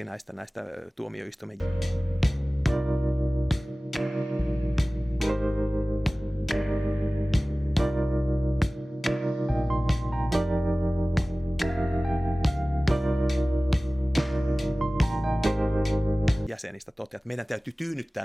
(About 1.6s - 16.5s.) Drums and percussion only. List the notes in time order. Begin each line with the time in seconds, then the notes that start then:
1.82 closed hi-hat
2.23 kick, closed hi-hat
2.66 kick, closed hi-hat
3.51 kick, closed hi-hat
3.93 finger snap, closed hi-hat
4.78 kick, closed hi-hat
5.21 closed hi-hat
6.06 kick, closed hi-hat
6.49 finger snap, closed hi-hat
7.34 kick, closed hi-hat
7.77 kick, closed hi-hat
8.62 kick, closed hi-hat
9.04 finger snap, closed hi-hat
9.89 kick, closed hi-hat
10.32 closed hi-hat
11.17 kick, closed hi-hat
11.59 finger snap, closed hi-hat
12.45 kick, closed hi-hat
12.88 kick, closed hi-hat
13.30 closed hi-hat
13.73 kick, closed hi-hat
14.15 snare, closed hi-hat
14.59 closed hi-hat
15.00 kick, closed hi-hat
15.44 closed hi-hat
15.85 closed hi-hat
16.28 kick, closed hi-hat